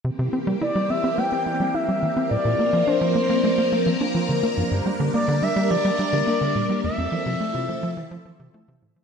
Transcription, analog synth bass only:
\new Staff \with { instrumentName = "Analog synth bass" } { \clef bass \time 4/4 \key c \mixolydian \tempo 4 = 106 c16 c16 c'16 g16 e'16 g16 c'16 c'16 bes16 c'16 c'16 g16 e'16 g16 e16 c'16 | bes,16 bes,16 bes16 f16 d'16 f16 bes16 bes16 a16 bes16 bes16 f16 d'16 f16 d16 bes16 | g,16 g,16 g16 d16 bes16 d16 g16 g16 f16 g16 g16 d16 bes16 d16 bes,16 g16 | f,16 f,16 f16 c16 a16 c16 f16 f16 e16 f16 f16 c16 a16 c16 a,16 f16 | }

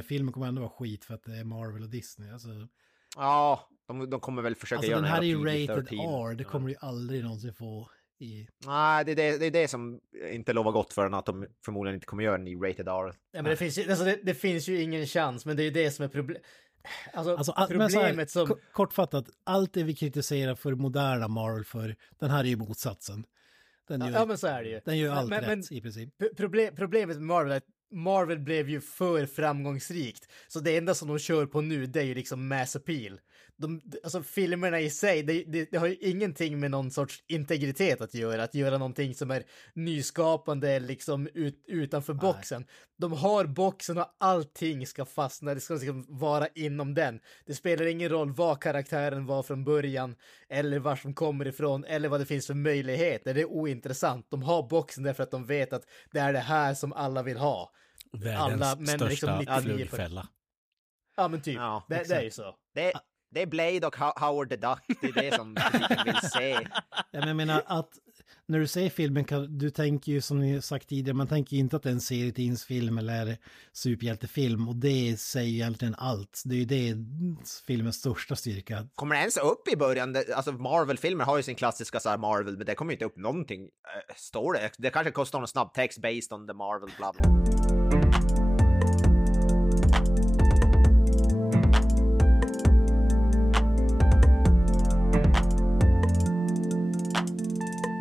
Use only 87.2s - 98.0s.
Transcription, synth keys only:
\new Staff \with { instrumentName = "Synth keys" } { \time 4/4 \key f \lydian \tempo 4 = 133 f8 a8 f8 f8 f8 a8 a''8 a8 | f8 a8 f8 f8 f8 a8 a''8 a8 | a8 c'8 a8 a8 a8 c'8 g''8 c'8 | a8 c'8 a8 a8 a8 c'8 g''8 c'8 |
f8 a8 f8 f8 f8 a8 a''8 a8 | f8 a8 f8 f8 f8 a8 a''8 a8 | }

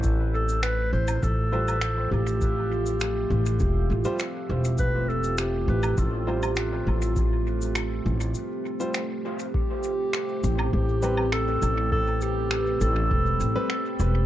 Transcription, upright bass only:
\new Staff \with { instrumentName = "Upright bass" } { \clef bass \time 4/4 \key a \minor \tempo 4 = 101 a,,4. a,,8 a,,4. a,,8~ | a,,4. a,,8 e,,8 a,,8 r8 e,,8~ | e,,4. a,,8 a,,4. a,,8~ | a,,4. a,,8 r2 |
r4. a,,8 a,,4. a,,8~ | a,,4. a,,8 e,,8 a,,8 r8 e,,8 | }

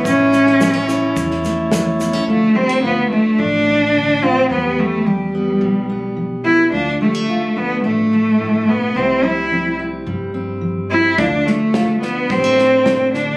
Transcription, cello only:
\new Staff \with { instrumentName = "Cello" } { \time 4/4 \key d \dorian \tempo 4 = 108 cis'2 r2 | a8 c'8 b8 a8 d'4. c'8 | b8 a8 g2 r8 e'8 | d'8 a4 b8 a4. b8 |
c'8 e'4 r2 e'8 | d'8 a4 b8 c'4. d'8 | }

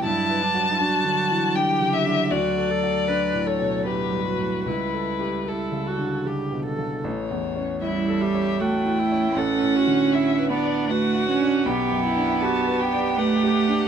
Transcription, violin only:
\new Staff \with { instrumentName = "Violin" } { \time 3/4 \key d \major \tempo 4 = 78 a''2 g''8 e''8 | d''4. cis''8 b'4 | b'4 a'4 r4 | cis''4 e''4 g''4 |
fis''4 e''8 d''8 fis''4 | g''4 a''8 g''8 fis''4 | }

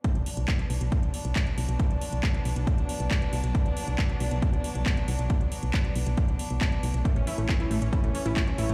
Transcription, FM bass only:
\new Staff \with { instrumentName = "FM bass" } { \clef bass \time 4/4 \key b \minor \tempo 4 = 137 r16 b,,16 r16 b,,16 r8 b,,16 b,,16 r16 b,,16 r16 b,,16 r8 b,,16 b,,16 | r16 b,,16 r16 b,,16 r8 b,,16 b,,16 r16 b,,16 r16 b,,16 r8 b,,16 b,,16 | r16 b,,16 r16 b,,16 r8 b,,16 b,,16 r16 b,,16 r16 b,,16 r8 b,,16 b,,16 | r16 b,,16 r16 b,,16 r8 b,,16 b,,16 r16 b,,16 r16 b,,16 r8 b,,16 b,,16 |
r16 a,,16 r16 a,,16 r8 a,,16 a,,16 r16 a,,16 r16 a,,16 r8 a,,16 a,,16 | }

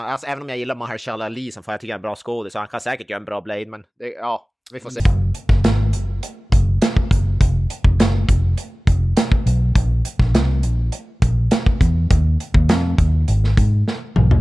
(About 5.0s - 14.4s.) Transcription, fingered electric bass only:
\new Staff \with { instrumentName = "Fingered electric bass" } { \clef bass \time 4/4 \key ges \lydian \tempo 4 = 102 ges,,8 r16 ges,,16 aes,,8 ges,,8 r8 ges,,8 r8 ges,,8 | f,,8 r16 f,,16 ges,,8 f,,8 r8 f,,8 r8 ces,8 | bes,,8 r16 bes,,16 c,8 bes,,8 r8 bes,,8 r8 fes,8 | ees,8 r16 ees,16 f,8 ees,8 aes,,8 aes,8 r8 ces,8 | }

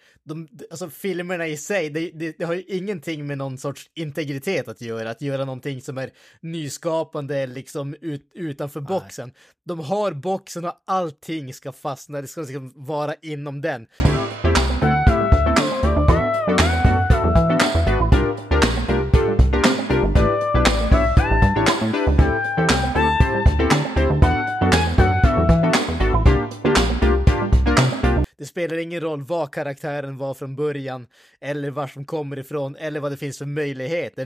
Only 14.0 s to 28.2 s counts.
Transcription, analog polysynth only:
\new Staff \with { instrumentName = "Analog polysynth" } { \time 4/4 \key d \mixolydian \tempo 4 = 118 <a c' e' g'>16 r8 <a c' e' g'>16 r8 <a c' e' a'>16 r16 <a c' e' g'>16 r8 <a c' e' a'>16 r8 <a c' e' g'>16 r16 | <b d' fis' a'>16 r8 <b d' fis' a'>16 r8 <b d' fis' a'>16 r16 <b d' fis' a'>16 r8 <b d' fis' a'>16 r8 <b d' fis' b'>16 r16 | <d' f' g' bes'>16 r8 <d' f' g' bes'>16 r8 <d' f' g' bes'>16 r16 <d' f' g' a'>16 r8 <d' f' g' bes'>16 r8 <d' f' g' bes'>16 r16 | <d' e' g' b'>16 r8 <d' e' g' b'>16 r8 <d' e' g' cis''>16 r16 <d' e' g' b'>16 r8 <d' e' g' cis''>16 r8 <d' e' g' b'>16 r16 |
<c' e' g' a'>16 r8 <c' e' g' a'>16 r8 <c' e' g' a'>16 r16 <c' e' g' c''>16 r8 <c' e' g' a'>16 r8 <c' e' g' c''>16 r16 | <b d' fis' a'>16 r8 <b d' fis' a'>16 r8 <b d' fis' a'>16 r16 <b d' fis' a'>16 r8 <b d' fis' a'>16 r8 <b d' fis' a'>16 r16 | <bes d' f' g'>16 r8 <bes d' f' g'>16 r8 <bes d' f' g'>16 r16 <bes d' f' g'>16 r8 <bes d' f' bes'>16 r8 <bes d' f' g'>16 r16 | }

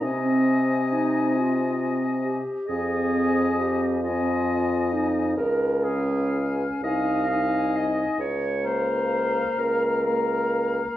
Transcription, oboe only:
\new Staff \with { instrumentName = "Oboe" } { \time 6/8 \key aes \major \tempo 4. = 44 ees''2~ ees''8 r8 | ees''4. ees''4. | r8 f''4 ees''8 ees''4 | r8 f''4. f''4 | }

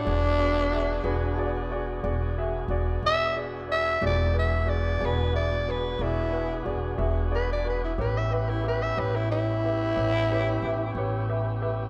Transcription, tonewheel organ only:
\new Staff \with { instrumentName = "Tonewheel organ" } { \time 12/8 \key e \mixolydian \tempo 4. = 61 <b d' fis' gis'>1. | <c' dis' g' a'>8 <b d' fis' gis'>1~ <b d' fis' gis'>4. | <b cis' e' g'>1. | }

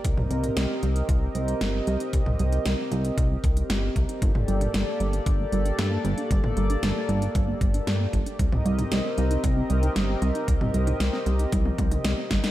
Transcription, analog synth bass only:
\new Staff \with { instrumentName = "Analog synth bass" } { \clef bass \time 4/4 \key c \dorian \tempo 4 = 115 c,16 c,16 c,8 c,16 r16 c,8 c,8 c,8 g,,8 c,16 r16 | c,16 c,16 c,8 c,16 r16 c,8 c,8 c,8 g,,8 c,16 r16 | g,,16 g,,16 g,,8 g,,16 r16 g,,8 g,,8 g,,8 g,8 g,,16 r16 | g,,16 g,,16 g,,8 g,,16 r16 g,,8 g,,8 g,,8 g,8 g,,16 r16 |
c,16 c,16 c,8 c,16 r16 c,8 c,8 c,8 g,,8 c,16 r16 | c,16 c,16 c,8 c,16 r16 c,8 c,8 c,8 c,16 r16 g,,16 r16 | }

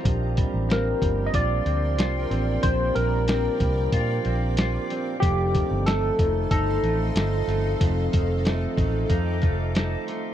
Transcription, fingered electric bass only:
\new Staff \with { instrumentName = "Fingered electric bass" } { \clef bass \time 4/4 \key bes \major \tempo 4 = 93 bes,,8. a,,8. g,,8 bes,,8 d,8 c,8 a,,8 | bes,,8 bes,,4 c,8 bes,8 bes,,4 r8 | f,,8. g,,8. f,,8 g,,8 a,,8 g,,8 g,,8 | f,,8 f,,4 a,,8 f,8 f,,4 r8 | }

